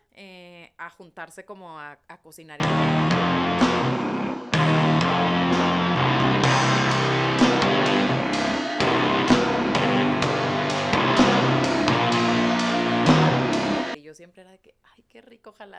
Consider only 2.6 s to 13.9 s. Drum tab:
CC |----------------|x---------------|----------------|
RD |----------------|--x-x-x-x-x-x-x-|x-x-x-x-x-x-x-x-|
HH |o---o---o-------|----------------|----------------|
SD |----o-------o---|----o-------o---|----o--o----o---|
T2 |--------------o-|----------------|----------------|
FT |---------------o|----------------|----------------|
BD |o-o-----o-o-----|o----o----o---o-|o--o---o--------|